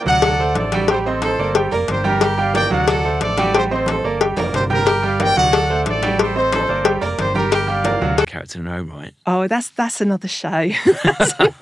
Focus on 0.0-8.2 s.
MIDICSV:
0, 0, Header, 1, 6, 480
1, 0, Start_track
1, 0, Key_signature, -2, "minor"
1, 0, Tempo, 331309
1, 1292, Time_signature, 4, 2, 24, 8
1, 11950, End_track
2, 0, Start_track
2, 0, Title_t, "Trumpet section"
2, 0, Program_c, 0, 61
2, 109, Note_on_c, 0, 78, 116
2, 117, Note_on_c, 0, 74, 85
2, 771, Note_off_c, 0, 78, 0
2, 776, Note_off_c, 0, 74, 0
2, 824, Note_on_c, 0, 74, 100
2, 831, Note_on_c, 0, 69, 74
2, 1288, Note_off_c, 0, 69, 0
2, 1298, Note_off_c, 0, 74, 0
2, 1301, Note_on_c, 0, 72, 85
2, 1305, Note_on_c, 0, 69, 66
2, 1407, Note_off_c, 0, 72, 0
2, 1411, Note_off_c, 0, 69, 0
2, 1546, Note_on_c, 0, 72, 89
2, 1558, Note_on_c, 0, 69, 85
2, 2442, Note_off_c, 0, 72, 0
2, 2448, Note_off_c, 0, 69, 0
2, 2744, Note_on_c, 0, 72, 100
2, 2747, Note_on_c, 0, 67, 73
2, 2962, Note_off_c, 0, 72, 0
2, 2964, Note_off_c, 0, 67, 0
2, 2985, Note_on_c, 0, 70, 98
2, 2986, Note_on_c, 0, 67, 80
2, 3426, Note_off_c, 0, 70, 0
2, 3427, Note_off_c, 0, 67, 0
2, 3466, Note_on_c, 0, 77, 87
2, 3468, Note_on_c, 0, 74, 79
2, 3688, Note_off_c, 0, 74, 0
2, 3700, Note_off_c, 0, 77, 0
2, 3705, Note_on_c, 0, 79, 112
2, 3706, Note_on_c, 0, 74, 88
2, 3917, Note_off_c, 0, 74, 0
2, 3923, Note_off_c, 0, 79, 0
2, 3934, Note_on_c, 0, 74, 81
2, 3934, Note_on_c, 0, 78, 102
2, 4603, Note_off_c, 0, 74, 0
2, 4603, Note_off_c, 0, 78, 0
2, 4673, Note_on_c, 0, 69, 78
2, 4674, Note_on_c, 0, 74, 95
2, 5110, Note_off_c, 0, 69, 0
2, 5111, Note_off_c, 0, 74, 0
2, 5159, Note_on_c, 0, 72, 85
2, 5160, Note_on_c, 0, 69, 66
2, 5261, Note_off_c, 0, 72, 0
2, 5262, Note_off_c, 0, 69, 0
2, 5394, Note_on_c, 0, 69, 71
2, 5397, Note_on_c, 0, 72, 74
2, 5913, Note_off_c, 0, 69, 0
2, 5915, Note_off_c, 0, 72, 0
2, 6601, Note_on_c, 0, 67, 73
2, 6605, Note_on_c, 0, 72, 91
2, 6702, Note_off_c, 0, 67, 0
2, 6706, Note_off_c, 0, 72, 0
2, 6842, Note_on_c, 0, 67, 77
2, 6851, Note_on_c, 0, 70, 103
2, 7274, Note_off_c, 0, 67, 0
2, 7279, Note_off_c, 0, 70, 0
2, 7313, Note_on_c, 0, 74, 81
2, 7324, Note_on_c, 0, 77, 101
2, 7526, Note_off_c, 0, 74, 0
2, 7532, Note_off_c, 0, 77, 0
2, 7554, Note_on_c, 0, 74, 92
2, 7561, Note_on_c, 0, 79, 127
2, 7770, Note_off_c, 0, 74, 0
2, 7786, Note_off_c, 0, 79, 0
2, 7787, Note_on_c, 0, 74, 77
2, 7787, Note_on_c, 0, 78, 107
2, 8449, Note_off_c, 0, 78, 0
2, 8450, Note_off_c, 0, 74, 0
2, 8522, Note_on_c, 0, 69, 87
2, 8522, Note_on_c, 0, 74, 101
2, 8954, Note_off_c, 0, 69, 0
2, 8954, Note_off_c, 0, 74, 0
2, 8996, Note_on_c, 0, 69, 83
2, 8999, Note_on_c, 0, 72, 93
2, 9208, Note_off_c, 0, 69, 0
2, 9209, Note_off_c, 0, 72, 0
2, 9233, Note_on_c, 0, 69, 82
2, 9234, Note_on_c, 0, 72, 105
2, 10123, Note_off_c, 0, 69, 0
2, 10124, Note_off_c, 0, 72, 0
2, 10427, Note_on_c, 0, 72, 98
2, 10435, Note_on_c, 0, 67, 75
2, 10642, Note_off_c, 0, 72, 0
2, 10646, Note_off_c, 0, 67, 0
2, 10664, Note_on_c, 0, 70, 92
2, 10673, Note_on_c, 0, 67, 86
2, 11104, Note_off_c, 0, 70, 0
2, 11108, Note_off_c, 0, 67, 0
2, 11142, Note_on_c, 0, 77, 98
2, 11152, Note_on_c, 0, 74, 80
2, 11841, Note_off_c, 0, 74, 0
2, 11854, Note_on_c, 0, 78, 104
2, 11855, Note_off_c, 0, 77, 0
2, 11858, Note_on_c, 0, 74, 80
2, 11950, Note_off_c, 0, 74, 0
2, 11950, Note_off_c, 0, 78, 0
2, 11950, End_track
3, 0, Start_track
3, 0, Title_t, "Violin"
3, 0, Program_c, 1, 40
3, 327, Note_on_c, 1, 69, 86
3, 833, Note_off_c, 1, 69, 0
3, 1041, Note_on_c, 1, 66, 70
3, 1549, Note_off_c, 1, 66, 0
3, 1773, Note_on_c, 1, 69, 86
3, 2277, Note_off_c, 1, 69, 0
3, 2486, Note_on_c, 1, 70, 83
3, 2992, Note_off_c, 1, 70, 0
3, 3210, Note_on_c, 1, 67, 91
3, 3883, Note_off_c, 1, 67, 0
3, 4169, Note_on_c, 1, 69, 91
3, 4674, Note_off_c, 1, 69, 0
3, 4886, Note_on_c, 1, 66, 72
3, 5392, Note_off_c, 1, 66, 0
3, 5617, Note_on_c, 1, 69, 82
3, 6119, Note_off_c, 1, 69, 0
3, 6327, Note_on_c, 1, 70, 86
3, 6833, Note_off_c, 1, 70, 0
3, 7043, Note_on_c, 1, 67, 94
3, 7718, Note_off_c, 1, 67, 0
3, 8006, Note_on_c, 1, 69, 91
3, 8512, Note_off_c, 1, 69, 0
3, 8731, Note_on_c, 1, 66, 62
3, 9235, Note_off_c, 1, 66, 0
3, 9452, Note_on_c, 1, 69, 84
3, 9955, Note_off_c, 1, 69, 0
3, 10169, Note_on_c, 1, 70, 80
3, 10673, Note_off_c, 1, 70, 0
3, 10888, Note_on_c, 1, 67, 101
3, 11560, Note_off_c, 1, 67, 0
3, 11850, Note_on_c, 1, 69, 91
3, 11950, Note_off_c, 1, 69, 0
3, 11950, End_track
4, 0, Start_track
4, 0, Title_t, "Grand piano"
4, 0, Program_c, 2, 0
4, 84, Note_on_c, 2, 54, 96
4, 93, Note_on_c, 2, 66, 95
4, 94, Note_on_c, 2, 78, 90
4, 481, Note_off_c, 2, 54, 0
4, 486, Note_off_c, 2, 66, 0
4, 487, Note_off_c, 2, 78, 0
4, 571, Note_on_c, 2, 57, 71
4, 576, Note_on_c, 2, 69, 82
4, 580, Note_on_c, 2, 72, 90
4, 965, Note_off_c, 2, 57, 0
4, 968, Note_off_c, 2, 69, 0
4, 970, Note_off_c, 2, 72, 0
4, 1057, Note_on_c, 2, 55, 99
4, 1060, Note_on_c, 2, 67, 100
4, 1063, Note_on_c, 2, 79, 101
4, 1252, Note_off_c, 2, 55, 0
4, 1254, Note_off_c, 2, 67, 0
4, 1256, Note_off_c, 2, 79, 0
4, 1299, Note_on_c, 2, 55, 90
4, 1302, Note_on_c, 2, 67, 85
4, 1308, Note_on_c, 2, 79, 90
4, 1493, Note_off_c, 2, 55, 0
4, 1495, Note_off_c, 2, 67, 0
4, 1499, Note_off_c, 2, 79, 0
4, 1538, Note_on_c, 2, 60, 87
4, 1544, Note_on_c, 2, 72, 85
4, 1544, Note_on_c, 2, 75, 87
4, 1930, Note_off_c, 2, 60, 0
4, 1933, Note_off_c, 2, 72, 0
4, 1933, Note_off_c, 2, 75, 0
4, 2019, Note_on_c, 2, 58, 81
4, 2020, Note_on_c, 2, 70, 79
4, 2021, Note_on_c, 2, 74, 82
4, 2214, Note_off_c, 2, 58, 0
4, 2214, Note_off_c, 2, 70, 0
4, 2215, Note_off_c, 2, 74, 0
4, 2250, Note_on_c, 2, 55, 81
4, 2260, Note_on_c, 2, 67, 89
4, 2263, Note_on_c, 2, 79, 94
4, 2448, Note_off_c, 2, 55, 0
4, 2454, Note_off_c, 2, 67, 0
4, 2456, Note_off_c, 2, 79, 0
4, 2489, Note_on_c, 2, 58, 80
4, 2489, Note_on_c, 2, 70, 84
4, 2499, Note_on_c, 2, 74, 76
4, 2884, Note_off_c, 2, 58, 0
4, 2884, Note_off_c, 2, 70, 0
4, 2890, Note_off_c, 2, 74, 0
4, 2957, Note_on_c, 2, 55, 106
4, 2962, Note_on_c, 2, 67, 107
4, 2966, Note_on_c, 2, 79, 97
4, 3357, Note_off_c, 2, 55, 0
4, 3360, Note_off_c, 2, 67, 0
4, 3363, Note_off_c, 2, 79, 0
4, 3442, Note_on_c, 2, 55, 92
4, 3449, Note_on_c, 2, 67, 96
4, 3458, Note_on_c, 2, 79, 90
4, 3644, Note_off_c, 2, 55, 0
4, 3647, Note_off_c, 2, 67, 0
4, 3653, Note_off_c, 2, 79, 0
4, 3674, Note_on_c, 2, 58, 87
4, 3682, Note_on_c, 2, 70, 80
4, 3691, Note_on_c, 2, 74, 90
4, 3878, Note_off_c, 2, 58, 0
4, 3883, Note_off_c, 2, 70, 0
4, 3889, Note_off_c, 2, 74, 0
4, 3918, Note_on_c, 2, 54, 104
4, 3925, Note_on_c, 2, 66, 92
4, 3928, Note_on_c, 2, 78, 99
4, 4318, Note_off_c, 2, 54, 0
4, 4322, Note_off_c, 2, 66, 0
4, 4324, Note_off_c, 2, 78, 0
4, 4411, Note_on_c, 2, 57, 77
4, 4414, Note_on_c, 2, 69, 81
4, 4424, Note_on_c, 2, 72, 73
4, 4805, Note_off_c, 2, 57, 0
4, 4807, Note_off_c, 2, 69, 0
4, 4813, Note_off_c, 2, 72, 0
4, 4898, Note_on_c, 2, 55, 97
4, 4902, Note_on_c, 2, 67, 100
4, 4909, Note_on_c, 2, 79, 105
4, 5093, Note_off_c, 2, 55, 0
4, 5095, Note_off_c, 2, 67, 0
4, 5099, Note_off_c, 2, 79, 0
4, 5135, Note_on_c, 2, 55, 81
4, 5139, Note_on_c, 2, 67, 86
4, 5145, Note_on_c, 2, 79, 88
4, 5331, Note_off_c, 2, 55, 0
4, 5333, Note_off_c, 2, 67, 0
4, 5337, Note_off_c, 2, 79, 0
4, 5378, Note_on_c, 2, 60, 82
4, 5380, Note_on_c, 2, 72, 88
4, 5381, Note_on_c, 2, 75, 76
4, 5770, Note_off_c, 2, 60, 0
4, 5771, Note_off_c, 2, 72, 0
4, 5771, Note_off_c, 2, 75, 0
4, 5859, Note_on_c, 2, 58, 89
4, 5862, Note_on_c, 2, 70, 72
4, 5865, Note_on_c, 2, 74, 83
4, 6053, Note_off_c, 2, 58, 0
4, 6055, Note_off_c, 2, 70, 0
4, 6057, Note_off_c, 2, 74, 0
4, 6094, Note_on_c, 2, 55, 76
4, 6095, Note_on_c, 2, 67, 81
4, 6101, Note_on_c, 2, 79, 89
4, 6290, Note_off_c, 2, 55, 0
4, 6291, Note_off_c, 2, 67, 0
4, 6294, Note_off_c, 2, 79, 0
4, 6342, Note_on_c, 2, 58, 84
4, 6346, Note_on_c, 2, 70, 81
4, 6349, Note_on_c, 2, 74, 82
4, 6731, Note_off_c, 2, 58, 0
4, 6734, Note_off_c, 2, 70, 0
4, 6735, Note_off_c, 2, 74, 0
4, 6808, Note_on_c, 2, 55, 93
4, 6809, Note_on_c, 2, 67, 101
4, 6813, Note_on_c, 2, 79, 99
4, 7203, Note_off_c, 2, 55, 0
4, 7204, Note_off_c, 2, 67, 0
4, 7206, Note_off_c, 2, 79, 0
4, 7285, Note_on_c, 2, 55, 90
4, 7287, Note_on_c, 2, 67, 98
4, 7294, Note_on_c, 2, 79, 94
4, 7485, Note_off_c, 2, 55, 0
4, 7486, Note_off_c, 2, 67, 0
4, 7490, Note_off_c, 2, 79, 0
4, 7529, Note_on_c, 2, 58, 82
4, 7532, Note_on_c, 2, 74, 79
4, 7534, Note_on_c, 2, 70, 79
4, 7727, Note_off_c, 2, 58, 0
4, 7729, Note_off_c, 2, 74, 0
4, 7730, Note_off_c, 2, 70, 0
4, 7775, Note_on_c, 2, 54, 92
4, 7785, Note_on_c, 2, 66, 86
4, 7786, Note_on_c, 2, 78, 87
4, 8167, Note_off_c, 2, 54, 0
4, 8173, Note_off_c, 2, 66, 0
4, 8174, Note_off_c, 2, 78, 0
4, 8259, Note_on_c, 2, 57, 88
4, 8261, Note_on_c, 2, 72, 82
4, 8264, Note_on_c, 2, 69, 84
4, 8649, Note_off_c, 2, 57, 0
4, 8650, Note_off_c, 2, 72, 0
4, 8652, Note_off_c, 2, 69, 0
4, 8728, Note_on_c, 2, 55, 101
4, 8732, Note_on_c, 2, 67, 101
4, 8739, Note_on_c, 2, 79, 110
4, 8926, Note_off_c, 2, 55, 0
4, 8929, Note_off_c, 2, 67, 0
4, 8932, Note_off_c, 2, 79, 0
4, 8968, Note_on_c, 2, 55, 77
4, 8979, Note_on_c, 2, 67, 81
4, 8979, Note_on_c, 2, 79, 83
4, 9166, Note_off_c, 2, 55, 0
4, 9172, Note_off_c, 2, 79, 0
4, 9173, Note_off_c, 2, 67, 0
4, 9204, Note_on_c, 2, 60, 77
4, 9211, Note_on_c, 2, 72, 84
4, 9211, Note_on_c, 2, 75, 73
4, 9600, Note_off_c, 2, 60, 0
4, 9605, Note_off_c, 2, 72, 0
4, 9605, Note_off_c, 2, 75, 0
4, 9690, Note_on_c, 2, 70, 76
4, 9693, Note_on_c, 2, 58, 82
4, 9698, Note_on_c, 2, 74, 77
4, 9887, Note_off_c, 2, 70, 0
4, 9889, Note_off_c, 2, 58, 0
4, 9892, Note_off_c, 2, 74, 0
4, 9914, Note_on_c, 2, 55, 88
4, 9917, Note_on_c, 2, 67, 89
4, 9923, Note_on_c, 2, 79, 88
4, 10117, Note_off_c, 2, 55, 0
4, 10119, Note_off_c, 2, 67, 0
4, 10123, Note_off_c, 2, 79, 0
4, 10155, Note_on_c, 2, 58, 74
4, 10163, Note_on_c, 2, 74, 91
4, 10164, Note_on_c, 2, 70, 85
4, 10554, Note_off_c, 2, 58, 0
4, 10560, Note_off_c, 2, 70, 0
4, 10560, Note_off_c, 2, 74, 0
4, 10647, Note_on_c, 2, 55, 91
4, 10649, Note_on_c, 2, 67, 110
4, 10658, Note_on_c, 2, 79, 101
4, 11042, Note_off_c, 2, 55, 0
4, 11043, Note_off_c, 2, 67, 0
4, 11048, Note_off_c, 2, 79, 0
4, 11114, Note_on_c, 2, 55, 80
4, 11124, Note_on_c, 2, 67, 85
4, 11126, Note_on_c, 2, 79, 93
4, 11317, Note_off_c, 2, 55, 0
4, 11323, Note_off_c, 2, 67, 0
4, 11324, Note_off_c, 2, 79, 0
4, 11367, Note_on_c, 2, 58, 83
4, 11369, Note_on_c, 2, 70, 82
4, 11372, Note_on_c, 2, 74, 92
4, 11565, Note_off_c, 2, 58, 0
4, 11566, Note_off_c, 2, 70, 0
4, 11568, Note_off_c, 2, 74, 0
4, 11611, Note_on_c, 2, 54, 96
4, 11612, Note_on_c, 2, 66, 89
4, 11623, Note_on_c, 2, 78, 85
4, 11950, Note_off_c, 2, 54, 0
4, 11950, Note_off_c, 2, 66, 0
4, 11950, Note_off_c, 2, 78, 0
4, 11950, End_track
5, 0, Start_track
5, 0, Title_t, "Fingered electric bass"
5, 0, Program_c, 3, 33
5, 86, Note_on_c, 3, 38, 102
5, 759, Note_off_c, 3, 38, 0
5, 807, Note_on_c, 3, 33, 108
5, 1928, Note_off_c, 3, 33, 0
5, 2007, Note_on_c, 3, 31, 108
5, 2456, Note_off_c, 3, 31, 0
5, 2489, Note_on_c, 3, 29, 85
5, 2714, Note_off_c, 3, 29, 0
5, 2724, Note_on_c, 3, 31, 113
5, 3846, Note_off_c, 3, 31, 0
5, 3924, Note_on_c, 3, 38, 107
5, 4598, Note_off_c, 3, 38, 0
5, 4652, Note_on_c, 3, 33, 104
5, 5770, Note_off_c, 3, 33, 0
5, 5854, Note_on_c, 3, 31, 95
5, 6300, Note_off_c, 3, 31, 0
5, 6326, Note_on_c, 3, 29, 85
5, 6552, Note_off_c, 3, 29, 0
5, 6572, Note_on_c, 3, 31, 94
5, 7690, Note_off_c, 3, 31, 0
5, 7777, Note_on_c, 3, 38, 102
5, 8444, Note_off_c, 3, 38, 0
5, 8494, Note_on_c, 3, 33, 99
5, 9610, Note_off_c, 3, 33, 0
5, 9688, Note_on_c, 3, 31, 94
5, 10136, Note_off_c, 3, 31, 0
5, 10167, Note_on_c, 3, 29, 78
5, 10392, Note_off_c, 3, 29, 0
5, 10403, Note_on_c, 3, 31, 99
5, 11524, Note_off_c, 3, 31, 0
5, 11614, Note_on_c, 3, 38, 88
5, 11950, Note_off_c, 3, 38, 0
5, 11950, End_track
6, 0, Start_track
6, 0, Title_t, "Drums"
6, 85, Note_on_c, 9, 63, 37
6, 85, Note_on_c, 9, 64, 82
6, 229, Note_off_c, 9, 63, 0
6, 229, Note_off_c, 9, 64, 0
6, 322, Note_on_c, 9, 56, 112
6, 324, Note_on_c, 9, 63, 33
6, 324, Note_on_c, 9, 64, 73
6, 467, Note_off_c, 9, 56, 0
6, 469, Note_off_c, 9, 63, 0
6, 469, Note_off_c, 9, 64, 0
6, 573, Note_on_c, 9, 63, 36
6, 718, Note_off_c, 9, 63, 0
6, 800, Note_on_c, 9, 63, 96
6, 804, Note_on_c, 9, 56, 62
6, 945, Note_off_c, 9, 63, 0
6, 948, Note_off_c, 9, 56, 0
6, 1044, Note_on_c, 9, 63, 95
6, 1045, Note_on_c, 9, 56, 73
6, 1189, Note_off_c, 9, 56, 0
6, 1189, Note_off_c, 9, 63, 0
6, 1277, Note_on_c, 9, 56, 116
6, 1287, Note_on_c, 9, 63, 38
6, 1422, Note_off_c, 9, 56, 0
6, 1432, Note_off_c, 9, 63, 0
6, 1533, Note_on_c, 9, 63, 38
6, 1678, Note_off_c, 9, 63, 0
6, 1763, Note_on_c, 9, 63, 90
6, 1766, Note_on_c, 9, 56, 69
6, 1908, Note_off_c, 9, 63, 0
6, 1911, Note_off_c, 9, 56, 0
6, 2008, Note_on_c, 9, 63, 35
6, 2152, Note_off_c, 9, 63, 0
6, 2245, Note_on_c, 9, 56, 125
6, 2249, Note_on_c, 9, 63, 36
6, 2390, Note_off_c, 9, 56, 0
6, 2394, Note_off_c, 9, 63, 0
6, 2488, Note_on_c, 9, 63, 39
6, 2633, Note_off_c, 9, 63, 0
6, 2727, Note_on_c, 9, 56, 72
6, 2728, Note_on_c, 9, 63, 89
6, 2872, Note_off_c, 9, 56, 0
6, 2873, Note_off_c, 9, 63, 0
6, 2971, Note_on_c, 9, 63, 97
6, 3116, Note_off_c, 9, 63, 0
6, 3203, Note_on_c, 9, 56, 120
6, 3210, Note_on_c, 9, 63, 37
6, 3348, Note_off_c, 9, 56, 0
6, 3355, Note_off_c, 9, 63, 0
6, 3449, Note_on_c, 9, 63, 36
6, 3594, Note_off_c, 9, 63, 0
6, 3689, Note_on_c, 9, 63, 95
6, 3694, Note_on_c, 9, 56, 69
6, 3834, Note_off_c, 9, 63, 0
6, 3839, Note_off_c, 9, 56, 0
6, 3935, Note_on_c, 9, 63, 34
6, 3935, Note_on_c, 9, 64, 85
6, 4080, Note_off_c, 9, 63, 0
6, 4080, Note_off_c, 9, 64, 0
6, 4167, Note_on_c, 9, 56, 119
6, 4171, Note_on_c, 9, 63, 36
6, 4171, Note_on_c, 9, 64, 64
6, 4312, Note_off_c, 9, 56, 0
6, 4316, Note_off_c, 9, 63, 0
6, 4316, Note_off_c, 9, 64, 0
6, 4408, Note_on_c, 9, 63, 33
6, 4553, Note_off_c, 9, 63, 0
6, 4648, Note_on_c, 9, 63, 83
6, 4649, Note_on_c, 9, 56, 79
6, 4793, Note_off_c, 9, 63, 0
6, 4794, Note_off_c, 9, 56, 0
6, 4890, Note_on_c, 9, 63, 101
6, 4891, Note_on_c, 9, 56, 75
6, 5035, Note_off_c, 9, 63, 0
6, 5036, Note_off_c, 9, 56, 0
6, 5137, Note_on_c, 9, 56, 116
6, 5138, Note_on_c, 9, 63, 37
6, 5281, Note_off_c, 9, 56, 0
6, 5283, Note_off_c, 9, 63, 0
6, 5374, Note_on_c, 9, 63, 36
6, 5518, Note_off_c, 9, 63, 0
6, 5595, Note_on_c, 9, 63, 84
6, 5620, Note_on_c, 9, 56, 74
6, 5740, Note_off_c, 9, 63, 0
6, 5765, Note_off_c, 9, 56, 0
6, 5840, Note_on_c, 9, 63, 32
6, 5984, Note_off_c, 9, 63, 0
6, 6090, Note_on_c, 9, 63, 36
6, 6098, Note_on_c, 9, 56, 119
6, 6235, Note_off_c, 9, 63, 0
6, 6243, Note_off_c, 9, 56, 0
6, 6331, Note_on_c, 9, 63, 112
6, 6476, Note_off_c, 9, 63, 0
6, 6573, Note_on_c, 9, 64, 88
6, 6579, Note_on_c, 9, 56, 64
6, 6718, Note_off_c, 9, 64, 0
6, 6724, Note_off_c, 9, 56, 0
6, 6809, Note_on_c, 9, 64, 93
6, 6954, Note_off_c, 9, 64, 0
6, 7044, Note_on_c, 9, 63, 35
6, 7052, Note_on_c, 9, 56, 123
6, 7189, Note_off_c, 9, 63, 0
6, 7197, Note_off_c, 9, 56, 0
6, 7292, Note_on_c, 9, 63, 35
6, 7437, Note_off_c, 9, 63, 0
6, 7529, Note_on_c, 9, 63, 96
6, 7532, Note_on_c, 9, 56, 70
6, 7674, Note_off_c, 9, 63, 0
6, 7676, Note_off_c, 9, 56, 0
6, 7774, Note_on_c, 9, 63, 34
6, 7774, Note_on_c, 9, 64, 90
6, 7919, Note_off_c, 9, 63, 0
6, 7919, Note_off_c, 9, 64, 0
6, 8015, Note_on_c, 9, 56, 110
6, 8025, Note_on_c, 9, 63, 31
6, 8160, Note_off_c, 9, 56, 0
6, 8170, Note_off_c, 9, 63, 0
6, 8257, Note_on_c, 9, 63, 37
6, 8402, Note_off_c, 9, 63, 0
6, 8490, Note_on_c, 9, 56, 69
6, 8494, Note_on_c, 9, 63, 97
6, 8635, Note_off_c, 9, 56, 0
6, 8639, Note_off_c, 9, 63, 0
6, 8732, Note_on_c, 9, 56, 70
6, 8736, Note_on_c, 9, 63, 91
6, 8876, Note_off_c, 9, 56, 0
6, 8881, Note_off_c, 9, 63, 0
6, 8974, Note_on_c, 9, 56, 118
6, 8982, Note_on_c, 9, 63, 37
6, 9119, Note_off_c, 9, 56, 0
6, 9126, Note_off_c, 9, 63, 0
6, 9215, Note_on_c, 9, 63, 42
6, 9360, Note_off_c, 9, 63, 0
6, 9454, Note_on_c, 9, 56, 76
6, 9458, Note_on_c, 9, 63, 108
6, 9599, Note_off_c, 9, 56, 0
6, 9603, Note_off_c, 9, 63, 0
6, 9698, Note_on_c, 9, 63, 34
6, 9843, Note_off_c, 9, 63, 0
6, 9924, Note_on_c, 9, 56, 127
6, 9947, Note_on_c, 9, 63, 36
6, 10069, Note_off_c, 9, 56, 0
6, 10092, Note_off_c, 9, 63, 0
6, 10177, Note_on_c, 9, 63, 33
6, 10322, Note_off_c, 9, 63, 0
6, 10406, Note_on_c, 9, 63, 92
6, 10411, Note_on_c, 9, 56, 68
6, 10551, Note_off_c, 9, 63, 0
6, 10556, Note_off_c, 9, 56, 0
6, 10643, Note_on_c, 9, 63, 88
6, 10788, Note_off_c, 9, 63, 0
6, 10893, Note_on_c, 9, 63, 35
6, 10896, Note_on_c, 9, 56, 111
6, 11038, Note_off_c, 9, 63, 0
6, 11041, Note_off_c, 9, 56, 0
6, 11132, Note_on_c, 9, 63, 38
6, 11277, Note_off_c, 9, 63, 0
6, 11363, Note_on_c, 9, 63, 98
6, 11369, Note_on_c, 9, 56, 76
6, 11508, Note_off_c, 9, 63, 0
6, 11514, Note_off_c, 9, 56, 0
6, 11617, Note_on_c, 9, 63, 35
6, 11617, Note_on_c, 9, 64, 84
6, 11762, Note_off_c, 9, 63, 0
6, 11762, Note_off_c, 9, 64, 0
6, 11848, Note_on_c, 9, 63, 35
6, 11854, Note_on_c, 9, 56, 116
6, 11950, Note_off_c, 9, 56, 0
6, 11950, Note_off_c, 9, 63, 0
6, 11950, End_track
0, 0, End_of_file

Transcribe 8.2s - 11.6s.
character in her own right. Oh, that's that's another show.